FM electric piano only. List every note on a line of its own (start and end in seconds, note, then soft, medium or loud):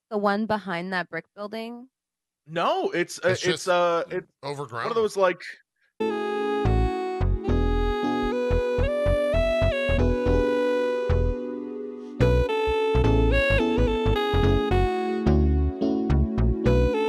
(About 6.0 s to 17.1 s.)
6.00 7.50 A3 medium
6.00 7.50 C#4 medium
6.00 7.50 E4 medium
6.00 7.48 F#4 medium
6.00 6.68 G#4 medium
7.47 7.96 B3 medium
7.47 7.96 D4 medium
7.47 7.96 F#4 medium
7.47 7.96 G#4 medium
8.03 8.90 B3 medium
8.03 8.90 D4 medium
8.03 8.91 F#4 medium
8.03 8.91 G#4 medium
9.98 10.21 B3 medium
9.98 10.22 D4 medium
9.98 10.22 F#4 medium
9.98 10.22 G#4 medium
10.26 11.13 B3 medium
10.26 11.13 D4 medium
10.26 11.13 F#4 medium
10.26 10.35 G4 medium
10.33 11.16 G#4 medium
12.20 13.03 C#4 medium
12.20 13.04 D4 medium
12.20 13.04 F#4 medium
12.20 13.04 A4 medium
13.03 13.52 B3 medium
13.03 13.52 C#4 medium
13.03 13.52 E4 medium
13.03 13.52 G#4 medium
13.59 14.27 B3 medium
13.59 14.27 C#4 medium
13.59 14.27 E4 medium
13.59 14.27 G#4 medium
14.42 15.25 A3 medium
14.42 15.25 C#4 medium
14.42 15.25 E4 medium
14.42 15.26 G#4 medium
15.26 15.74 A3 medium
15.26 15.74 C#4 medium
15.26 15.74 E4 medium
15.26 15.74 F#4 loud
15.81 16.49 A3 medium
15.81 16.49 C#4 medium
15.81 16.49 E4 medium
15.81 16.49 F#4 loud
16.64 17.09 A3 medium
16.64 17.09 C#4 medium
16.64 17.09 D4 medium
16.64 17.09 F#4 medium